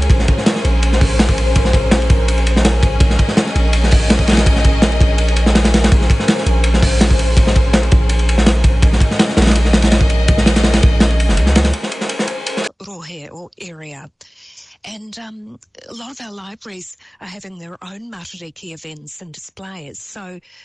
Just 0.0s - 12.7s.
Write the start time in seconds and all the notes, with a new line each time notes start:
Already playing: C#4 G#4 A#4
0.02 ride
0.10 A#1 C5, kick, ride
0.19 snare
0.28 kick, ride
0.38 snare
0.46 snare, ride
0.56 snare
0.64 A#1, ride
0.83 ride
0.93 snare
1.01 kick, open hi-hat
1.19 snare, ride
1.29 kick
1.38 ride
1.56 kick, ride
1.65 snare
1.73 kick, ride
1.91 snare, ride
2.02 ride
2.10 A#1, kick, ride
2.28 ride
2.38 ride
2.47 ride
2.56 snare
2.65 snare, ride
2.83 kick, ride
3.00 A#1 D#5, kick, ride
3.10 snare
3.19 kick, ride
3.28 snare
3.37 snare, ride
3.46 snare
3.55 A#1, ride
3.73 ride
3.83 snare
3.91 kick, open hi-hat
4.10 snare, ride
4.19 kick
4.28 snare, ride
4.32 snare, ride
4.37 snare, ride
4.46 kick, ride
4.56 snare
4.64 kick, ride
4.82 snare, ride
4.92 ride
5.00 A#1, kick, ride
5.18 ride
5.28 ride
5.36 ride
5.46 snare
5.55 snare, ride
5.65 snare, ride
5.74 snare, ride
5.84 snare, ride
5.92 A#1 C5, kick, ride
6.01 snare
6.10 kick, ride
6.19 snare
6.28 snare, ride
6.38 snare
6.46 A#1, ride
6.64 ride
6.74 snare
6.82 kick, open hi-hat
7.01 snare, ride
7.11 kick
7.19 ride
7.37 kick, ride
7.47 snare
7.56 kick, ride
7.73 snare, ride
7.83 ride
7.92 A#1, kick, ride
8.09 ride
8.19 ride
8.29 ride
8.38 snare
8.46 snare, ride
8.64 kick, ride
8.82 A#1 D#5, kick, ride
8.93 snare
9.00 kick, ride
9.11 snare
9.19 snare, ride
9.28 snare
9.37 A#1, snare, ride
9.42 snare, ride
9.47 snare, ride
9.50 snare, ride
9.55 ride
9.65 snare
9.73 snare, ride
9.82 snare, ride
9.92 snare, ride
10.01 kick
10.10 ride
10.28 kick, ride
10.38 snare
10.46 snare, ride
10.56 snare, ride
10.64 snare, ride
10.73 snare, ride
10.83 A#1, kick, ride
11.00 snare, ride
11.10 ride
11.20 ride
11.29 F1, snare
11.37 C#2, ride
11.46 snare
11.56 snare, ride
11.64 snare, ride
11.73 C#4 G#4 A#4 C5, ride
11.83 snare
11.92 ride
12.01 snare
12.09 ride
12.19 snare
12.28 ride
12.46 ride
12.57 snare
12.64 open hi-hat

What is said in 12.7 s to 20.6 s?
rohe or area. And um, a lot of our libraries are having their own Matariki events and displays. So